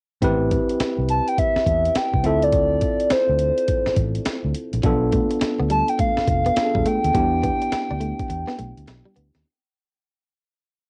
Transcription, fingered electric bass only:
0.23 0.56 A1 loud
0.80 muted fingered electric bass stroke soft
0.98 1.19 C2 medium
1.56 muted fingered electric bass stroke soft
1.66 1.87 E2 loud
1.96 muted fingered electric bass stroke soft
2.14 2.21 C2 medium
2.24 2.79 D2 loud
3.11 muted fingered electric bass stroke soft
3.29 3.50 D2 medium
3.87 muted fingered electric bass stroke soft
3.96 4.17 A1 medium
4.26 muted fingered electric bass stroke soft
4.44 4.52 D2 medium
4.73 4.81 A#1 medium
4.84 5.18 B1 loud
5.42 muted fingered electric bass stroke soft
5.60 5.81 D2 medium
6.18 muted fingered electric bass stroke soft
6.28 6.48 F1 medium
6.57 muted fingered electric bass stroke soft
6.75 6.83 E1 medium
7.05 7.12 D#2 medium
7.15 7.48 E2 loud
7.73 muted fingered electric bass stroke soft
7.91 8.11 D2 medium
8.30 8.43 E2 medium
8.60 8.72 B1 medium
8.78 8.85 D2 medium
9.17 9.30 D2 loud
9.35 9.43 D#2 medium

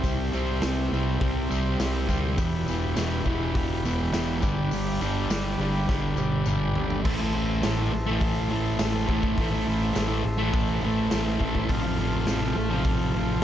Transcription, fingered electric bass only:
0.04 0.29 C2 medium
0.33 0.59 C2 medium
0.63 0.88 C2 loud
0.92 1.17 C2 medium
1.21 1.46 C2 loud
1.51 1.76 C2 loud
1.80 2.05 C2 medium
2.09 2.34 D2 medium
2.38 2.64 E1 medium
2.68 2.93 E1 loud
2.97 3.22 E1 loud
3.26 3.51 E1 medium
3.55 3.81 E1 loud
3.85 4.10 E1 loud
4.14 4.39 E1 medium
4.43 4.68 G1 loud
4.72 4.97 G1 loud
5.01 5.26 G1 loud
5.30 5.55 G1 medium
5.59 5.84 G1 medium
5.89 6.14 G1 medium
6.16 6.42 G1 loud
6.46 6.72 G1 medium
6.76 7.05 G1 medium
7.05 7.33 A1 medium
7.35 7.62 A1 loud
7.64 7.91 A1 loud
7.93 8.20 A1 loud
8.21 8.49 A1 loud
8.51 8.78 A1 loud
8.79 9.07 A1 medium
9.09 9.36 A1 medium
9.38 9.66 A1 medium
9.67 9.94 A1 medium
9.95 10.23 A1 medium
10.25 10.53 A1 medium
10.53 10.81 A1 loud
10.83 11.10 A1 loud
11.12 11.39 A1 medium
11.40 11.68 A1 medium
11.69 11.97 A1 medium
11.98 12.26 A1 medium
12.28 12.55 A1 loud
12.56 12.84 A1 medium
12.85 13.12 A1 medium
13.14 13.41 A1 medium

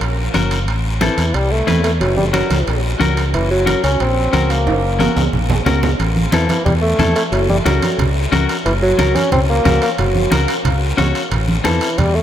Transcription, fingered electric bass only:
0.01 0.28 A#1 medium
0.34 0.68 F#1 medium
0.68 1.08 A1 medium
1.18 1.31 E2 medium
1.34 1.61 C2 medium
1.68 2.02 E2 medium
2.01 2.41 F#1 medium
2.50 2.64 C#2 medium
2.67 2.94 A#1 medium
3.00 3.35 C#2 medium
3.33 3.73 F#1 medium
3.84 3.97 C#2 medium
4.00 4.27 A#1 medium
4.33 4.68 C#2 medium
4.67 5.07 F#1 medium
5.16 5.30 C#2 medium
5.33 5.60 A#1 medium
5.66 5.93 C#2 medium
5.99 6.26 A1 loud
6.33 6.46 E2 medium
6.66 6.93 E2 medium
6.99 7.13 E2 loud
7.32 7.59 F#1 loud
7.65 7.79 C#2 medium
7.98 8.25 C#2 medium
8.32 8.46 C#2 medium
8.65 8.92 F#1 loud
8.99 9.12 C#2 medium
9.32 9.59 C#2 medium
9.65 9.79 C#2 loud
9.99 10.25 F#1 loud
10.32 10.45 C#2 medium
10.65 10.92 C#2 medium
10.98 11.12 C#2 medium
11.32 11.58 A1 loud
11.65 11.78 E2 medium
11.98 12.22 E2 medium

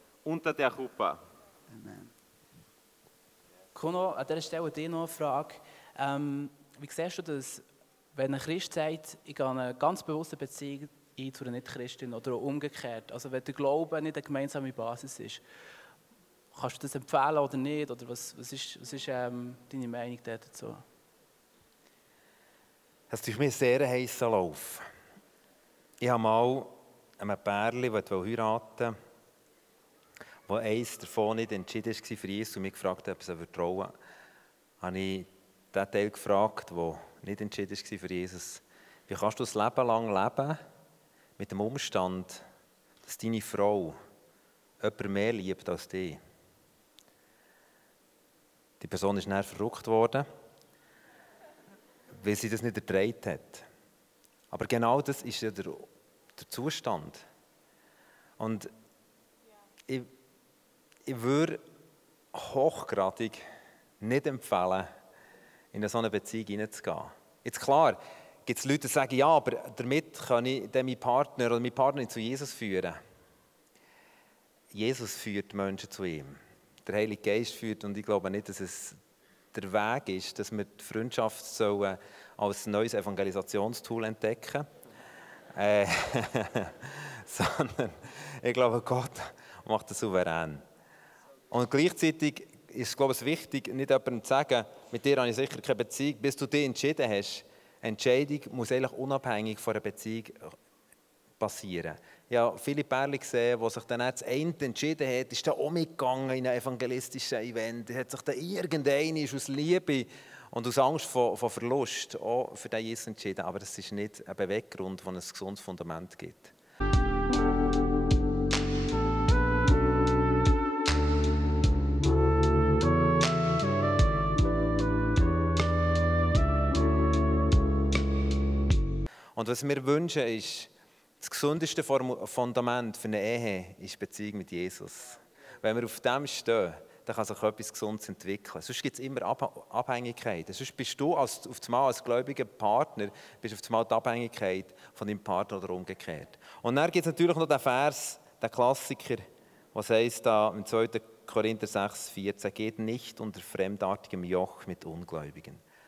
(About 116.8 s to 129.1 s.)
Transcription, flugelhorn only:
116.80 118.13 G4 loud
118.92 119.33 A4 medium
119.32 119.73 B4 loud
119.71 121.66 A4 medium
122.05 122.84 A4 medium
122.83 123.26 C#5 medium
123.24 123.65 E5 loud
123.64 123.82 C#5 medium
123.83 124.36 D5 medium
124.43 124.82 D5 medium
124.81 125.19 B4 medium
125.21 125.61 C#5 medium
125.59 126.39 D5 loud
126.37 126.75 E5 medium
126.76 127.60 C#5 medium

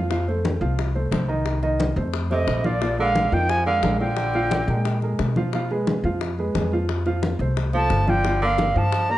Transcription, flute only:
2.33 2.68 D#5 medium
2.66 2.99 D5 medium
3.00 3.35 F5 medium
3.33 3.51 G5 loud
3.49 3.65 G#5 loud
3.66 3.98 F5 loud
4.00 4.98 G5 medium
7.76 8.11 A5 loud
8.09 8.43 G5 loud
8.44 8.79 F5 medium
8.78 9.13 A5 loud
9.11 9.17 A#5 loud

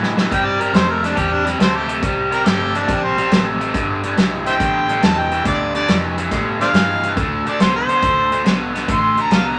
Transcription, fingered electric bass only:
0.00 0.30 A2 medium
0.31 0.73 G2 medium
0.73 1.15 F2 medium
1.17 1.59 E2 medium
1.59 2.01 D2 medium
2.02 2.44 C2 medium
2.46 2.88 G1 medium
2.88 3.30 A#1 medium
3.31 3.73 A1 medium
4.17 4.59 B1 medium
4.60 5.02 A1 medium
5.03 5.44 E2 medium
5.45 5.87 D2 medium
5.88 6.30 F2 medium
6.31 6.72 A2 medium
6.73 7.15 G2 medium
7.17 7.44 D2 medium
7.46 muted fingered electric bass stroke soft
7.60 7.87 C2 medium
7.89 muted fingered electric bass stroke soft
8.02 8.44 D2 medium
8.45 8.87 B1 medium
8.88 9.30 A1 medium
9.31 9.58 C2 medium

